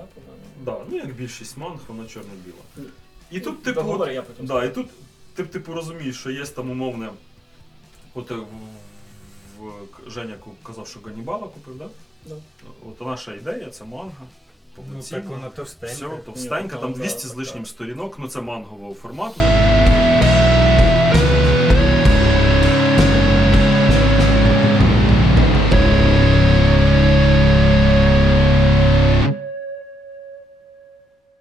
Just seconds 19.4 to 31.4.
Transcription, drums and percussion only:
19.87 kick, crash
20.22 crash
20.79 kick, crash
21.14 snare, crash
21.43 snare
21.70 kick, crash
22.05 kick, crash
22.63 crash
22.98 snare, crash
23.54 kick, crash
23.90 snare
24.19 snare
24.45 high tom
24.63 high tom
24.81 mid tom
25.09 mid tom
25.37 floor tom
25.55 floor tom
25.71 kick, floor tom

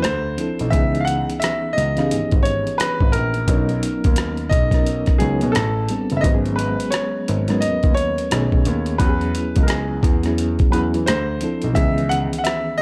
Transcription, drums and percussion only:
0.04 cross-stick, closed hi-hat
0.38 closed hi-hat
0.59 closed hi-hat
0.72 kick, closed hi-hat
0.95 closed hi-hat
1.07 closed hi-hat
1.30 closed hi-hat
1.42 cross-stick, closed hi-hat
1.78 closed hi-hat
1.97 cross-stick, closed hi-hat
2.11 closed hi-hat
2.31 kick, closed hi-hat
2.45 closed hi-hat
2.67 closed hi-hat
2.80 cross-stick, closed hi-hat
3.01 kick
3.13 closed hi-hat
3.34 closed hi-hat
3.48 kick, closed hi-hat
3.69 closed hi-hat
3.83 closed hi-hat
4.04 kick, closed hi-hat
4.16 cross-stick, closed hi-hat
4.37 closed hi-hat
4.51 kick, closed hi-hat
4.71 kick, cross-stick, closed hi-hat
4.87 closed hi-hat
5.06 kick, cross-stick, closed hi-hat
5.20 closed hi-hat
5.41 closed hi-hat
5.55 cross-stick, closed hi-hat
5.89 closed hi-hat
6.10 closed hi-hat
6.24 kick, closed hi-hat
6.46 closed hi-hat
6.59 closed hi-hat
6.80 closed hi-hat
6.92 cross-stick, closed hi-hat
7.28 closed hi-hat
7.48 cross-stick, closed hi-hat
7.62 closed hi-hat
7.83 kick, closed hi-hat
7.97 closed hi-hat
8.18 closed hi-hat
8.31 cross-stick, closed hi-hat
8.52 kick
8.65 closed hi-hat
8.86 closed hi-hat
9.00 kick, closed hi-hat
9.21 closed hi-hat
9.35 closed hi-hat
9.56 kick, closed hi-hat
9.68 cross-stick, closed hi-hat
10.03 kick, closed hi-hat
10.23 cross-stick, closed hi-hat
10.38 closed hi-hat
10.59 kick, closed hi-hat
10.73 closed hi-hat
10.94 closed hi-hat
11.07 cross-stick, closed hi-hat
11.41 closed hi-hat
11.62 closed hi-hat
11.76 kick, closed hi-hat
11.98 closed hi-hat
12.11 closed hi-hat
12.33 closed hi-hat
12.45 cross-stick, closed hi-hat

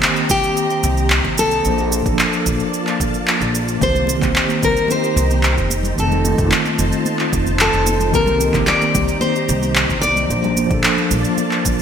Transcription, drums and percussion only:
0.03 clap, shaker
0.16 shaker
0.29 kick, shaker
0.44 shaker
0.57 shaker
0.70 shaker
0.83 shaker
0.97 shaker
1.10 clap, shaker
1.24 kick, shaker
1.38 shaker
1.51 shaker
1.65 shaker
1.78 shaker
1.92 shaker
2.06 kick, shaker
2.19 clap, shaker
2.33 shaker
2.46 kick, shaker
2.60 shaker
2.74 shaker
2.87 clap, shaker
3.00 kick, shaker
3.14 shaker
3.28 clap, shaker
3.41 shaker
3.55 shaker
3.68 shaker
3.82 kick, shaker
3.95 low conga, shaker
4.07 high conga, shaker
4.22 kick, clap, shaker
4.36 clap, shaker
4.49 high conga, shaker
4.62 kick, low conga, shaker
4.77 shaker
4.88 high conga, shaker
5.04 shaker
5.17 shaker
5.30 high conga, shaker
5.43 clap, shaker
5.57 kick, shaker
5.70 high conga, shaker
5.83 low conga, shaker
5.98 shaker
6.12 low conga, shaker
6.25 high conga, shaker
6.38 kick, shaker
6.52 clap, shaker
6.65 high conga, shaker
6.79 low conga, shaker
6.92 shaker
7.05 high conga, shaker
7.19 clap, shaker
7.33 kick, shaker
7.46 high conga, shaker
7.59 clap, shaker
7.73 shaker
7.86 high conga, shaker
8.00 low conga, shaker
8.14 kick, shaker
8.26 low conga, shaker
8.40 high conga, shaker
8.54 kick, clap, shaker
8.67 clap, shaker
8.81 high conga, shaker
8.95 kick, low conga, shaker
9.08 shaker
9.21 high conga, shaker
9.36 shaker
9.49 shaker
9.63 high conga, shaker
9.76 clap, shaker
9.90 kick, shaker
10.03 high conga, shaker
10.16 low conga, shaker
10.30 shaker
10.44 low conga, shaker
10.57 high conga, shaker
10.71 kick, shaker
10.84 clap, shaker
10.98 high conga, shaker
11.11 low conga, shaker
11.24 shaker
11.38 high conga, shaker
11.51 clap, shaker
11.65 kick, shaker
11.79 high conga

